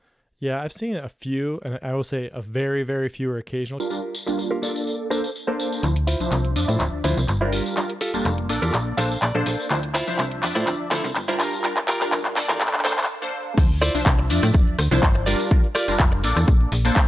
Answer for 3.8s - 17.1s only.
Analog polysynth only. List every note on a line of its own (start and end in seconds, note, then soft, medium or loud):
3.90 4.00 G3 medium
3.90 4.00 D4 medium
3.90 4.00 F4 medium
3.90 4.00 A#4 medium
4.27 4.60 G3 medium
4.27 4.60 A#3 medium
4.27 4.60 D4 medium
4.27 4.60 F4 medium
4.62 5.08 A#3 medium
4.62 5.08 D4 medium
4.62 5.08 A4 medium
4.62 5.08 D5 medium
5.11 5.26 A#3 medium
5.11 5.26 D4 medium
5.11 5.26 A4 medium
5.11 5.26 C5 medium
5.47 5.80 A#3 medium
5.47 5.81 D4 medium
5.47 5.81 C5 medium
5.47 5.81 A5 medium
5.83 5.93 F3 medium
5.83 5.93 D4 medium
5.83 5.93 E4 medium
5.83 5.93 C5 medium
6.20 6.53 F3 medium
6.20 6.53 D4 medium
6.20 6.53 C5 medium
6.20 6.53 E5 medium
6.56 7.01 F3 medium
6.56 7.02 D4 medium
6.56 7.02 D5 medium
6.56 7.02 E5 medium
7.04 7.19 F3 medium
7.04 7.20 D4 medium
7.04 7.20 E4 medium
7.04 7.20 C5 medium
7.41 7.74 G3 medium
7.41 7.74 D4 medium
7.41 7.74 F4 medium
7.41 7.74 A#4 medium
7.77 7.87 G3 medium
7.77 7.87 D4 medium
7.77 7.87 F4 medium
7.77 7.87 A#4 medium
8.14 8.47 G3 medium
8.14 8.47 A#3 medium
8.14 8.47 D4 medium
8.14 8.47 F4 medium
8.49 8.95 A#3 medium
8.49 8.95 D4 medium
8.49 8.95 A4 medium
8.49 8.95 D5 medium
8.98 9.13 A#3 medium
8.98 9.13 D4 medium
8.98 9.13 A4 medium
8.98 9.13 C5 medium
9.35 9.68 A#3 medium
9.35 9.68 D4 medium
9.35 9.68 A4 medium
9.35 9.68 C5 loud
9.70 9.80 F3 medium
9.70 9.80 D4 medium
9.70 9.80 E4 medium
9.70 9.80 C5 medium
10.07 10.40 F3 medium
10.07 10.40 D4 medium
10.07 10.41 C5 medium
10.07 10.40 E5 medium
10.43 10.89 F3 medium
10.43 10.89 D4 medium
10.43 10.89 D5 loud
10.43 10.89 E5 medium
10.91 11.07 F3 medium
10.91 11.07 D4 medium
10.91 11.07 E4 medium
10.91 11.07 C5 medium
11.28 11.61 G3 medium
11.28 11.61 D4 medium
11.28 11.61 F4 medium
11.28 11.62 A#4 loud
11.64 11.74 G3 medium
11.64 11.74 D4 medium
11.64 11.74 F4 medium
11.64 11.74 A#4 medium
12.01 12.34 G3 medium
12.01 12.34 D4 medium
12.01 12.34 F4 medium
12.01 12.34 A#4 medium
12.36 12.82 A#3 medium
12.36 12.82 D4 medium
12.36 12.82 A4 medium
12.36 12.83 D5 loud
12.85 13.00 A#3 medium
12.85 13.00 D4 medium
12.85 13.00 A4 medium
12.85 13.01 C5 medium
13.22 13.55 A#3 medium
13.22 13.55 D4 medium
13.22 13.55 A4 medium
13.22 13.55 C5 loud
13.58 13.67 F3 medium
13.58 13.67 D4 medium
13.58 13.68 E4 medium
13.58 13.68 C5 medium
13.94 14.27 F3 medium
13.94 14.27 D4 medium
13.94 14.28 C5 medium
13.94 14.28 E5 medium
14.30 14.76 F3 medium
14.30 14.76 D4 medium
14.30 14.76 D5 loud
14.30 14.76 E5 medium
14.91 15.24 F3 loud
14.91 15.24 D4 medium
14.91 15.24 E4 medium
14.91 15.24 C5 loud
15.27 15.48 G3 medium
15.27 15.49 D4 medium
15.27 15.49 F4 medium
15.27 15.49 A#4 medium
15.51 15.61 G3 medium
15.51 15.61 D4 medium
15.51 15.61 F4 medium
15.51 15.61 A#4 medium
15.88 16.21 G3 medium
15.88 16.21 D4 medium
15.88 16.21 F4 medium
15.88 16.21 A#4 medium
16.24 16.69 A#3 medium
16.24 16.69 D4 medium
16.24 16.70 A4 medium
16.24 16.70 D5 loud
16.85 17.08 A#3 loud
16.85 17.08 D4 medium
16.85 17.08 A4 medium
16.85 17.08 C5 loud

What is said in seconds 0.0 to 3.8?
Yeah, I've seen a few, and I will say a very, very few or occasional